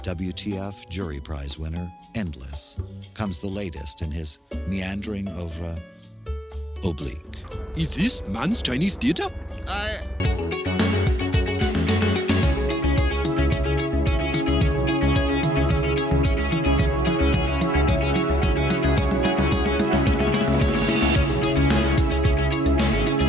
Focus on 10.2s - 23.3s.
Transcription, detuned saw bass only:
\new Staff \with { instrumentName = "Detuned saw bass" } { \clef bass \time 4/4 \key cis \minor \tempo 4 = 110 fis,16 e,16 r16 fis,16 fis,16 fis,16 r16 fis,16 fis,16 fis,16 r16 e,16 fis,16 fis,16 r16 fis,16 | cis,16 b,,16 r16 cis,16 cis,16 cis,16 r16 cis,16 cis,16 cis,16 r16 cis,16 gis,,16 cis,16 r16 cis,16 | cis,16 b,,16 r16 cis,16 cis,16 cis,16 r16 cis,16 cis,16 cis,16 r16 cis,16 gis,,16 cis,16 r16 cis,16 | cis,16 b,,16 r16 cis,16 cis,16 cis,16 r16 cis,16 cis,16 cis,16 r16 cis,16 gis,,16 cis,16 r16 cis,16 |
cis,16 b,,16 r16 cis,16 cis,16 cis,16 r16 cis,16 cis,16 cis,16 r16 cis,16 cis,16 gis,,16 r16 cis,16 | cis,16 b,,16 r16 cis,16 cis,16 cis,16 r16 cis,16 cis,16 cis,16 r16 cis,16 cis,16 gis,,16 r16 cis,16 | }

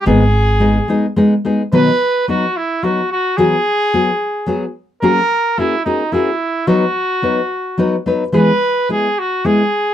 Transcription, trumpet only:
\new Staff \with { instrumentName = "Trumpet" } { \time 3/4 \key gis \minor \tempo 4 = 109 gis'2 r4 | \key b \major b'4 fis'8 e'8 fis'8 fis'8 | gis'2~ gis'8 r8 | ais'4 e'8 dis'8 e'4 |
fis'2~ fis'8 r8 | b'4 gis'8 fis'8 gis'4 | }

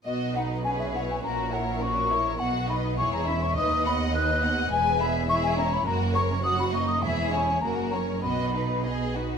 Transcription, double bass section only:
\new Staff \with { instrumentName = "Double bass section" } { \clef bass \time 2/4 \key b \major \tempo 4 = 103 b,,2 | ais,,2 | b,,4 e,,4 | dis,2 |
e,,2 | fis,,2 | e,,4 fis,,4 | b,,4. r8 | }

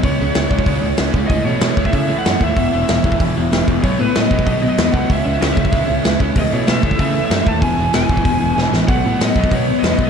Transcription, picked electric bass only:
\new Staff \with { instrumentName = "Picked electric bass" } { \clef bass \time 4/4 \key e \major \tempo 4 = 190 cis,8 cis,8 cis,8 cis,8 cis,8 cis,8 cis,8 cis,8 | cis,8 b,8 b,8 cis,8 cis4 fis,8 dis,8 | e,,8 e,,8 e,,8 e,,8 e,,8 e,,8 e,,8 e,,8 | b,,8 a,8 a,8 b,,8 b,4 e,8 c,8 |
cis,8 cis,8 cis,8 cis,8 cis,8 cis,8 cis,8 cis,8 | cis,8 b,8 b,8 cis,8 cis4 fis,8 dis,8 | e,,8 e,,8 e,,8 e,,8 e,,8 e,,8 e,,8 a,,8 | b,,8 a,8 a,8 b,,8 b,4 e,8 b,,8 | }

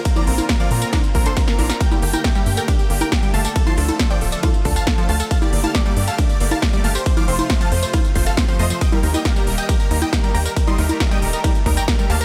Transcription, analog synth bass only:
\new Staff \with { instrumentName = "Analog synth bass" } { \clef bass \time 4/4 \key g \minor \tempo 4 = 137 r8 bes,,8 r8 bes,8 r8 bes,,8 r8 bes,,8 | r8 g,,8 r8 g,8 r8 g,,8 r8 g,,8 | r8 d,8 r8 d,,8 r8 d,8 r8 d,8 | r8 g,,8 r8 g,8 r8 g,,8 r8 g,,8 |
r8 f,,8 r8 f,8 r8 f,,8 r8 f,8 | r8 ees,8 r8 ees,,8 r8 ees,8 r8 ees,8 | r8 ees,8 r8 ees,,8 r8 ees,8 r8 ees,8 | }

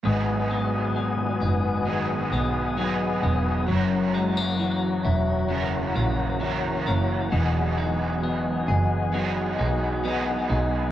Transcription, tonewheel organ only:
\new Staff \with { instrumentName = "Tonewheel organ" } { \time 4/4 \key gis \minor \tempo 4 = 66 << { <b' gis'' dis'''>1 | <cis'' ais''>1 | <dis'' gis''>1 | } \\ { fis''1~ | fis''1~ | fis''1 | } >> }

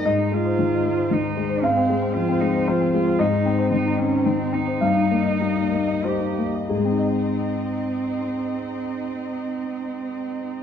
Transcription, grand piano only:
\new Staff \with { instrumentName = "Grand piano" } { \time 3/4 \key aes \major \tempo 4 = 105 << { ees''2. | f''2 c''4 | ees''2. | f''2 c''4 |
<aes, aes c' ees' aes' ees''>2.~ | <aes, aes c' ees' aes' ees''>2. | } \\ { aes,16 ees'16 aes16 c''16 ees16 ees'16 aes16 c''16 ees16 ees'16 aes16 c''16 | aes,16 c'16 aes16 c''16 f16 c'16 aes16 c''16 f16 c'16 aes16 c''16 | aes,16 ees'16 c'16 c''16 ees16 ees'16 c'16 c''16 ees16 ees'16 c'16 c''16 | g,16 ees'16 bes16 ees''16 g16 ees'16 bes16 ees''16 g16 ees'16 bes16 ees''16 |
r2. | r2. | } >> }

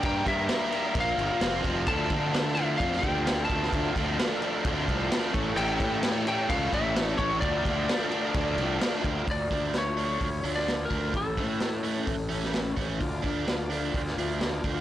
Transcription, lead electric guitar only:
\new Staff \with { instrumentName = "Lead electric guitar" } { \time 4/4 \key d \minor \tempo 4 = 130 g''8 e''4. f''4. r8 | a''4. e''8 f''8 g''4 a''8~ | a''8 r2. r8 | g''4. g''8 f''8 e''4 cis''8 |
d''2. r4 | d''4 cis''4~ \tuplet 3/2 { cis''4 d''8~ d''8 bes'4 } | a'2.~ a'8 r8 | r1 | }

